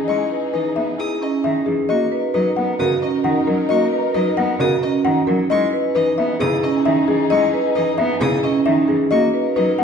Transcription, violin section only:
Already playing: D#4 G#4
1.89 D#4 A#4
5.50 D#4 G#4
9.12 D#4 A#4

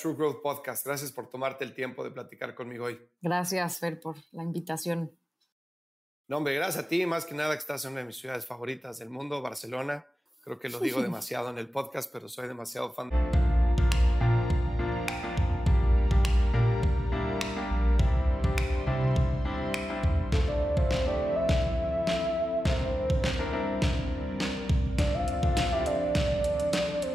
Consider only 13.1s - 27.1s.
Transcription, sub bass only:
Already playing: B1
13.33 A#1
13.78 A#1
14.21 A#2
15.37 F2
15.66 A#1
16.11 A#1
16.54 A#2
17.70 A#1
17.99 C2
18.44 C2
18.87 C3
20.03 E2

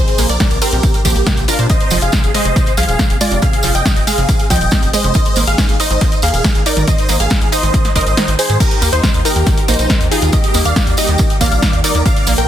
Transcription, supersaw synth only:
Already playing: G#4 C5
0.30 A#4 D5
0.62 G4 A#4
1.05 A#3 G4
1.48 D4 F4
1.70 C5 D#5
2.02 G#4 F5
2.35 C5 D#5
2.78 G#4 F5
3.21 F4 D5
3.43 G#4 F5
3.75 D#5 G5
4.07 G#4 F5
4.50 D#5 G5
4.94 C5 D#5
5.47 G#4 F5
5.80 C5 D#5
6.23 G#4 F5
6.66 A#4 D5
6.88 C5 D#5
7.20 G#4 F5
7.52 C5 D#5
7.96 C5 D#5
8.39 G#4 C5
8.60 G4 A#4
8.93 D#4 C5
9.25 G4 A#4
9.68 D#4 C5
10.11 F4 G#4
10.33 G4 D#5
10.65 D5 F5
10.98 G4 D#5
11.41 D5 F5
11.84 A#4 D5
12.06 D5 F5
12.38 A#4 G5

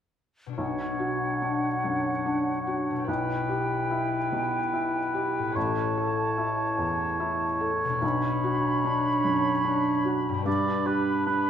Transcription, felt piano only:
0.58 B1
0.99 F#4
1.42 D4
1.84 F#2
2.26 D4
2.67 F#4
3.08 B1
3.49 G4
3.91 E4
4.32 B2
4.74 E4
5.14 G4
5.56 A1
5.97 A4
6.38 E4
6.78 E2
7.20 E4
7.61 A4
8.02 B1
8.44 F#4
8.85 D4
9.24 F#2
9.65 D4
10.05 F#4
10.45 G2
10.85 G4
11.27 D4

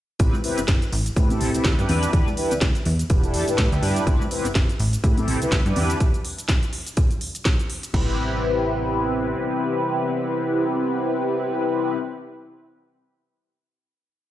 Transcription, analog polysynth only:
0.19 C4 E4 G4 B4
0.44 C4 E4 G4 B4
1.16 C4 E4 G4 B4
1.30 C4 E4 G4 A4
1.54 C4 E4 G4 B4
1.78 D4 E4 G4 B4
2.13 D4 E4 G4 B4
2.37 D4 E4 G4 B4
3.10 D4 E4 G4 B4
3.24 D4 E4 G4 A4
3.48 D4 E4 G4 B4
3.72 D4 E4 G4 B4
4.07 C4 E4 G4 B4
4.31 C4 E4 G4 B4
5.04 C4 E4 G4 B4
5.17 C4 E4 G4 A4
5.42 C4 E4 G4 B4
5.66 D4 E4 G4 B4
7.93 C4 E4 G4 B4

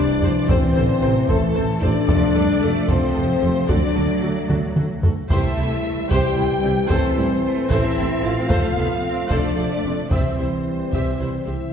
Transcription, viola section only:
0.23 G4 C5
0.49 A4 C5
0.76 A4 C5
1.02 A4 C5
1.29 A4 C5
1.55 A4 C5
1.82 A4 C5
2.09 A4
2.36 A4
2.61 A4
2.88 A4
3.14 A4
3.41 A4
3.67 F#4 A4
3.94 F#4 A4
4.22 F#4 A4
4.50 F#4 A4
4.76 F#4 A4
5.03 F#4 A4
5.31 G4 C5
5.58 E4 G4
6.10 G4 C5
6.37 E4 G4
6.64 C4 E4
6.90 A4 C5
7.17 E4 A4
7.71 A4 C5
7.98 E4 A4
8.24 C4 E4
8.50 A4 C5
8.77 F4 A4
9.30 A4 C5
9.58 F4 A4
9.85 C4 F4
10.11 G4 E5
10.39 E4 C5
10.92 G4 E5
11.20 E4 C5
11.47 C4 G4

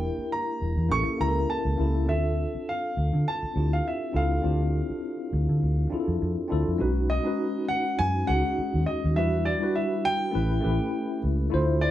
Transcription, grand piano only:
Already playing: G5
0.32 A#5
0.92 C#6
1.21 A#5
1.50 A5
2.09 E5
2.69 F5
3.28 A5
3.73 F5
3.88 E5
4.16 F5
7.10 D#5
7.68 F#5
7.99 G#5
8.27 F#5
8.86 D#5
9.16 E5
9.45 D5
9.75 E5
10.05 G5
11.81 D5

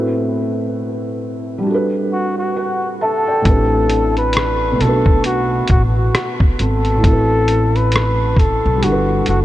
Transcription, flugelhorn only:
2.12 F#4
2.38 F#4
3.02 A4
4.18 B4
4.82 A4
5.26 F#4
5.71 F#4
5.97 F#4
6.60 A4
7.76 B4
8.39 A4
8.84 F#4
9.29 F#4

